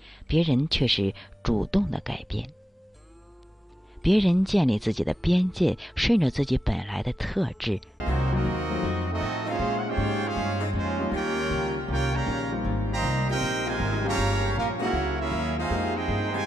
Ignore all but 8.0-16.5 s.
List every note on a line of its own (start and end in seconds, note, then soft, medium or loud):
8.06 8.43 C2 loud
8.06 8.33 C3 medium
8.06 8.24 D#3 medium
8.06 8.32 D#3 medium
8.06 8.33 F#3 medium
8.06 8.32 F#3 medium
8.06 8.24 A#3 medium
8.06 8.33 A#3 medium
8.06 8.24 C4 medium
8.06 8.32 C4 medium
8.06 8.34 D#4 medium
8.06 8.33 D#4 medium
8.06 8.24 F#4 loud
8.06 8.33 F#4 medium
8.06 8.34 C5 medium
8.32 8.44 F#3 medium
8.32 9.09 F#3 medium
8.32 8.44 A#3 medium
8.32 8.84 A#3 medium
8.32 8.44 C4 medium
8.32 9.09 C4 medium
8.32 8.44 D#4 medium
8.32 9.08 D#4 medium
8.32 8.44 F#4 medium
8.32 9.09 F#4 medium
8.32 8.84 A#4 medium
8.32 9.09 D#5 loud
8.44 8.82 D#2 loud
8.44 8.71 C3 medium
8.44 8.71 F#3 medium
8.44 8.71 A#3 medium
8.44 8.72 D#4 medium
8.70 8.82 F#3 medium
8.70 8.82 A3 medium
8.70 8.82 C4 medium
8.70 8.82 D#4 medium
8.70 8.82 F4 medium
8.82 9.20 F2 medium
8.82 9.09 F3 medium
8.82 9.10 A3 medium
8.82 9.10 D#4 medium
8.82 9.10 F#4 medium
9.09 9.44 A3 medium
9.09 9.44 C4 medium
9.09 9.46 C4 medium
9.09 9.44 D#4 medium
9.09 9.46 F#4 medium
9.09 9.46 A4 medium
9.09 9.46 D#5 loud
9.21 9.58 A2 loud
9.21 9.48 F3 medium
9.21 9.48 A3 medium
9.21 9.48 D#4 medium
9.21 9.48 F#4 medium
9.46 9.55 C#3 medium
9.46 9.55 G#3 medium
9.46 9.76 G#3 medium
9.46 9.55 C4 medium
9.46 9.76 C#4 medium
9.46 9.55 D#4 loud
9.46 9.76 F4 medium
9.50 9.77 C#4 medium
9.50 9.77 G#4 medium
9.50 9.77 C5 medium
9.50 9.77 F5 loud
9.59 9.96 A#2 loud
9.59 9.86 A#2 medium
9.59 9.82 G#3 medium
9.59 9.87 G#3 medium
9.59 9.82 C4 medium
9.59 9.83 C#4 medium
9.59 9.87 C#4 medium
9.59 9.83 D#4 medium
9.59 9.87 D#4 medium
9.59 9.83 F4 medium
9.78 9.86 F#5 medium
9.87 10.23 G#3 medium
9.87 10.23 C#4 medium
9.87 10.25 F4 medium
9.87 10.24 G4 medium
9.87 10.25 C5 loud
9.87 10.25 C#5 medium
9.87 10.25 G5 loud
9.97 10.34 G#2 loud
9.97 10.24 A#2 medium
9.97 10.25 G#3 medium
9.97 10.25 C#4 medium
9.97 10.25 D#4 medium
10.24 10.61 G#3 medium
10.24 10.61 C#4 medium
10.24 10.63 C#4 medium
10.24 10.61 F4 medium
10.24 10.63 G#4 loud
10.24 10.63 C5 medium
10.24 10.63 F5 loud
10.35 10.72 G2 medium
10.35 10.62 A#2 medium
10.35 10.63 G#3 medium
10.35 10.63 C#4 medium
10.35 10.63 D#4 medium
10.60 10.69 C#3 loud
10.60 10.69 G#3 medium
10.60 10.69 C4 medium
10.60 10.69 D#4 loud
10.73 11.10 F2 loud
10.73 11.00 A#2 medium
10.73 11.10 F3 medium
10.73 11.00 G#3 medium
10.73 11.10 G#3 medium
10.73 11.01 C#4 medium
10.73 11.10 C#4 medium
10.73 11.01 D#4 medium
10.78 11.12 G#3 medium
10.78 11.12 C#4 medium
10.78 11.11 F4 medium
10.78 11.12 C5 loud
10.99 11.11 G3 medium
10.99 11.11 A#3 medium
10.99 11.11 C#4 medium
10.99 11.11 D#4 medium
10.99 11.11 F4 medium
11.12 11.49 D#2 medium
11.12 11.38 D#3 medium
11.12 12.19 D#3 loud
11.12 11.38 G3 medium
11.12 12.19 G3 loud
11.12 11.75 A#3 loud
11.12 11.75 C#4 loud
11.12 12.19 C#4 medium
11.12 11.39 C#4 medium
11.12 12.19 F4 loud
11.12 11.39 F4 medium
11.12 11.77 F4 medium
11.12 11.75 G4 loud
11.12 11.77 A#4 loud
11.12 11.77 G5 loud
11.16 11.77 C#5 medium
11.49 11.87 C#2 medium
11.49 11.77 D#3 medium
11.49 11.77 G3 medium
11.49 11.77 C#4 medium
11.49 11.78 F4 medium
11.88 12.25 C2 medium
11.88 12.15 D#3 medium
11.88 12.15 G3 medium
11.88 12.12 A#3 medium
11.88 12.12 C#4 medium
11.88 12.15 C#4 medium
11.88 12.16 F4 medium
11.88 12.13 F4 loud
11.88 12.12 G4 medium
11.88 12.13 A#4 medium
11.88 12.13 C#5 medium
11.88 12.13 G5 loud
12.14 12.52 C#3 medium
12.14 12.52 G3 medium
12.14 12.52 A#3 medium
12.14 12.53 G4 medium
12.14 12.53 C#5 medium
12.14 12.53 F5 medium
12.14 12.53 A#5 loud
12.26 12.63 A#1 loud
12.26 12.53 D#3 medium
12.26 12.53 G3 medium
12.26 12.53 C#4 medium
12.26 12.53 F4 medium
12.52 13.00 G3 medium
12.52 13.00 A#3 medium
12.52 13.01 C4 medium
12.52 13.00 D#4 medium
12.52 13.01 F4 medium
12.65 13.01 G#1 medium
12.65 12.91 G#2 medium
12.65 12.91 G3 medium
12.65 12.91 C4 medium
12.65 12.92 F4 medium
12.91 13.26 D#3 medium
12.91 13.26 G3 medium
12.91 13.26 A#3 medium
12.91 13.27 G4 loud
12.91 13.27 C5 loud
12.91 13.27 D#5 loud
12.91 13.27 A#5 loud
13.02 13.39 C2 loud
13.02 13.29 G#2 medium
13.02 13.29 G3 medium
13.02 13.30 C4 medium
13.02 13.30 F4 medium
13.28 13.37 C3 medium
13.28 13.37 G3 medium
13.28 13.37 A#3 medium
13.28 13.64 C4 medium
13.28 13.64 D#4 medium
13.28 13.65 D#4 loud
13.28 13.37 F4 loud
13.28 13.64 G4 medium
13.28 13.65 A#4 loud
13.28 13.65 C5 medium
13.28 13.65 G5 loud
13.41 13.78 A#1 medium
13.41 13.67 G#2 medium
13.41 13.68 G3 medium
13.41 13.68 C4 medium
13.41 13.68 F4 medium
13.66 14.14 C3 loud
13.66 14.05 C3 medium
13.66 14.05 D#3 loud
13.66 14.14 G#3 loud
13.66 14.05 G#3 medium
13.66 14.14 A#3 loud
13.66 14.06 D#4 loud
13.66 14.14 F4 loud
13.66 14.06 A#4 medium
13.66 14.06 C5 medium
13.66 14.06 G#5 loud
13.79 14.16 G#1 loud
13.79 14.05 G#2 medium
13.79 14.05 G3 medium
13.79 14.06 C4 medium
13.79 14.06 F4 medium
14.04 14.53 C#3 loud
14.04 14.53 F3 loud
14.04 14.53 G3 medium
14.04 14.53 A#3 medium
14.04 14.52 A#3 loud
14.04 14.53 C#4 medium
14.04 14.53 F4 medium
14.04 14.53 G4 medium
14.04 14.54 A#5 loud
14.08 14.54 G4 medium
14.08 14.54 C#5 loud
14.08 14.54 F5 medium
14.16 14.54 G1 loud
14.16 14.43 G2 medium
14.16 14.33 C#3 loud
14.16 14.43 F3 medium
14.16 14.33 G3 medium
14.16 14.33 A#3 medium
14.16 14.44 A#3 medium
14.16 14.44 C#4 medium
14.16 14.33 F4 loud
14.55 14.92 A#1 medium
14.55 14.81 G2 medium
14.55 14.81 F3 medium
14.55 14.82 A#3 medium
14.55 14.67 A#3 medium
14.55 14.82 C#4 medium
14.55 14.68 C#4 medium
14.55 14.69 C#4 medium
14.55 14.68 F4 medium
14.55 14.69 G4 medium
14.55 14.68 A#4 medium
14.55 14.69 F5 medium
14.80 14.89 E3 medium
14.80 14.89 G#3 medium
14.80 14.92 G#3 medium
14.80 14.89 A#3 medium
14.80 14.92 A#3 medium
14.80 15.17 A#3 medium
14.80 14.93 C#4 medium
14.80 15.17 C#4 medium
14.80 14.89 D#4 loud
14.80 14.93 E4 medium
14.80 15.17 E4 medium
14.80 15.16 F#4 medium
14.80 14.93 F#4 medium
14.80 15.17 A#4 medium
14.80 15.17 C#5 medium
14.80 15.17 F#5 loud
14.92 15.30 C#2 medium
14.92 15.19 F#3 medium
14.92 15.20 A#3 medium
14.92 15.20 E4 medium
14.92 15.20 G#4 medium
15.19 15.57 A#3 medium
15.19 15.57 C#4 medium
15.19 15.58 C#4 medium
15.19 15.57 E4 medium
15.19 15.57 G#4 medium
15.19 15.57 A#4 medium
15.19 15.58 E5 loud
15.31 15.68 D#2 loud
15.31 15.58 F#3 medium
15.31 15.58 A#3 medium
15.31 15.58 E4 medium
15.31 15.59 G#4 medium
15.57 15.92 G#3 medium
15.57 15.92 C4 medium
15.57 15.92 D#4 medium
15.57 15.92 F4 medium
15.57 15.93 G#4 medium
15.57 15.93 C5 medium
15.57 15.93 F5 loud
15.70 16.07 F2 loud
15.70 15.96 F3 medium
15.70 15.93 G#3 medium
15.70 15.97 A#3 medium
15.70 15.93 A#3 medium
15.70 15.93 C4 medium
15.70 15.97 D#4 medium
15.70 15.93 D#4 medium
15.70 15.93 G4 medium
15.70 15.97 G#4 medium
15.95 16.33 C4 medium
15.95 16.33 D#4 medium
15.95 16.34 D#4 loud
15.95 16.33 G#4 medium
15.95 16.34 G#4 loud
15.95 16.33 C5 medium
15.95 16.33 G5 loud
16.08 16.45 G2 loud
16.08 16.34 F3 medium
16.08 16.35 A#3 medium
16.08 16.35 D#4 medium
16.08 16.35 G#4 medium
16.33 16.47 C3 medium
16.33 16.47 D#3 medium
16.33 16.42 D#3 loud
16.33 16.47 G#3 medium
16.33 16.42 G#3 medium
16.33 16.42 A#3 medium
16.33 16.47 D#4 medium
16.33 16.41 G4 loud
16.33 16.47 C5 loud
16.33 16.47 G5 loud
16.33 16.47 G#5 loud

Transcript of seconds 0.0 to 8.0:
别人却是主动的改变。别人建立自己的边界，顺着自己本来的特质，